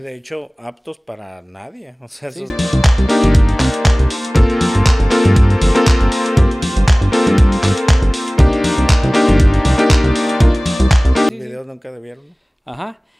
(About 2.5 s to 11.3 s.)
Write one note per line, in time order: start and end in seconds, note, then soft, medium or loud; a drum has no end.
2.50 4.07 D#3 medium
2.50 8.35 A#3 medium
2.50 11.29 C5 medium
2.50 4.07 D5 medium
2.59 open hi-hat loud
2.59 high conga medium
2.73 2.80 C2 medium
2.73 closed hi-hat soft
2.84 kick loud
2.84 clap loud
2.84 closed hi-hat medium
2.98 3.06 C2 medium
2.98 closed hi-hat soft
3.09 4.09 A#3 medium
3.09 4.09 D4 medium
3.09 4.09 D#4 medium
3.09 4.10 G4 loud
3.09 open hi-hat loud
3.23 3.54 G1 medium
3.23 closed hi-hat soft
3.23 high conga medium
3.35 kick loud
3.35 closed hi-hat medium
3.49 closed hi-hat soft
3.60 3.69 C2 medium
3.60 clap medium
3.60 open hi-hat loud
3.74 closed hi-hat medium
3.85 kick loud
3.85 clap loud
3.85 closed hi-hat medium
3.99 4.06 C2 medium
3.99 closed hi-hat soft
4.10 8.35 F4 medium
4.10 6.10 A4 medium
4.10 open hi-hat loud
4.25 closed hi-hat soft
4.35 4.45 G1 loud
4.35 5.08 A#3 medium
4.35 5.08 C4 medium
4.35 5.09 F4 medium
4.35 5.09 A4 loud
4.35 kick loud
4.35 closed hi-hat medium
4.35 low conga medium
4.50 closed hi-hat soft
4.61 open hi-hat loud
4.61 high conga medium
4.75 4.82 G1 medium
4.75 closed hi-hat soft
4.86 kick loud
4.86 clap loud
4.86 closed hi-hat medium
5.00 5.07 G1 loud
5.00 closed hi-hat soft
5.10 5.72 A#3 medium
5.10 5.72 C4 medium
5.10 5.72 F4 medium
5.10 5.73 A4 loud
5.10 clap medium
5.10 open hi-hat loud
5.25 5.55 G2 medium
5.25 closed hi-hat soft
5.25 high conga medium
5.36 kick loud
5.36 closed hi-hat medium
5.50 closed hi-hat soft
5.62 5.71 G1 medium
5.62 open hi-hat loud
5.62 high conga medium
5.75 6.34 A#3 loud
5.75 6.34 C4 medium
5.75 6.35 F4 medium
5.75 6.35 A4 loud
5.75 closed hi-hat soft
5.87 kick loud
5.87 clap loud
5.87 closed hi-hat medium
6.01 6.08 G1 medium
6.01 closed hi-hat soft
6.12 8.37 G4 medium
6.12 open hi-hat loud
6.26 closed hi-hat soft
6.37 6.46 G1 loud
6.37 6.47 A#3 medium
6.37 6.47 C4 medium
6.37 6.47 F4 medium
6.37 6.48 G4 medium
6.37 kick loud
6.37 closed hi-hat medium
6.37 low conga medium
6.51 closed hi-hat soft
6.62 open hi-hat loud
6.62 high conga medium
6.76 6.84 G1 medium
6.76 closed hi-hat soft
6.88 kick loud
6.88 clap loud
6.88 closed hi-hat medium
7.01 7.09 G1 medium
7.01 closed hi-hat soft
7.12 8.36 A#3 medium
7.12 8.36 C4 medium
7.12 8.36 F4 medium
7.12 8.37 A4 medium
7.12 open hi-hat loud
7.26 7.57 G2 medium
7.26 closed hi-hat soft
7.26 high conga medium
7.38 kick loud
7.38 closed hi-hat medium
7.52 open hi-hat medium
7.63 7.72 G1 medium
7.63 clap medium
7.63 open hi-hat loud
7.77 closed hi-hat medium
7.88 kick loud
7.88 clap loud
7.88 closed hi-hat medium
8.02 8.10 G1 medium
8.02 closed hi-hat soft
8.14 open hi-hat loud
8.28 closed hi-hat soft
8.38 8.48 C2 medium
8.38 11.29 D#3 medium
8.38 9.11 A#3 medium
8.38 11.29 A#3 medium
8.38 9.12 D4 medium
8.38 9.12 D#4 medium
8.38 9.12 G4 loud
8.38 11.29 D5 medium
8.38 kick loud
8.38 closed hi-hat medium
8.38 low conga medium
8.53 closed hi-hat soft
8.64 open hi-hat loud
8.64 high conga medium
8.78 8.85 C2 medium
8.78 closed hi-hat soft
8.89 kick loud
8.89 clap loud
8.89 closed hi-hat medium
9.03 9.11 C2 medium
9.03 closed hi-hat soft
9.14 9.75 A#3 loud
9.14 9.75 D4 medium
9.14 9.76 D#4 medium
9.14 9.76 G4 loud
9.14 clap medium
9.14 open hi-hat loud
9.28 9.59 G1 medium
9.28 closed hi-hat soft
9.28 high conga medium
9.40 kick loud
9.40 closed hi-hat medium
9.54 closed hi-hat soft
9.65 9.74 C2 medium
9.65 open hi-hat loud
9.65 high conga medium
9.78 10.37 A#3 medium
9.78 10.38 D4 medium
9.78 10.38 D#4 medium
9.78 10.38 G4 loud
9.78 closed hi-hat medium
9.90 kick loud
9.90 clap loud
9.90 closed hi-hat medium
10.04 10.11 C2 medium
10.04 closed hi-hat soft
10.16 open hi-hat loud
10.29 closed hi-hat soft
10.40 10.50 C2 loud
10.40 10.51 A#3 medium
10.40 10.51 D4 medium
10.40 10.51 D#4 medium
10.40 10.51 F4 medium
10.40 kick loud
10.40 closed hi-hat medium
10.40 low conga medium
10.55 closed hi-hat soft
10.66 open hi-hat loud
10.66 high conga medium
10.80 10.87 C2 medium
10.80 closed hi-hat soft
10.91 kick loud
10.91 clap loud
10.91 closed hi-hat medium
11.05 11.12 C2 loud
11.05 closed hi-hat soft
11.15 11.29 A#3 medium
11.15 11.29 D4 medium
11.15 11.29 D#4 medium
11.15 11.29 G4 loud
11.15 open hi-hat loud